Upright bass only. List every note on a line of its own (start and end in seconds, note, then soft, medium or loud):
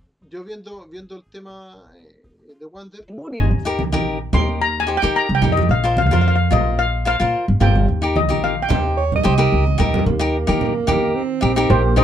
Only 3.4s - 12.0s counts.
3.51 3.93 D#2 medium
3.93 4.29 A#1 loud
4.33 4.95 D#2 medium
5.03 5.14 D#3 medium
5.29 5.41 C2 medium
5.42 5.67 F2 medium
5.69 6.11 A#1 medium
6.11 6.47 F2 medium
6.51 7.14 A#1 medium
7.20 7.32 A#2 medium
7.48 7.60 G1 medium
7.61 7.85 G1 loud
7.88 8.30 D#2 medium
8.30 8.66 A#1 loud
8.70 9.19 D#2 medium
9.25 9.50 C2 medium
9.52 9.77 C#2 medium
9.80 10.04 D#2 medium
10.06 10.44 D#2 loud
10.48 11.44 D#3 medium
11.42 11.67 A#1 medium
11.70 12.03 A#1 loud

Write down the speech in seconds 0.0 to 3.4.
yo viendo, viendo el tema eh, de Wander,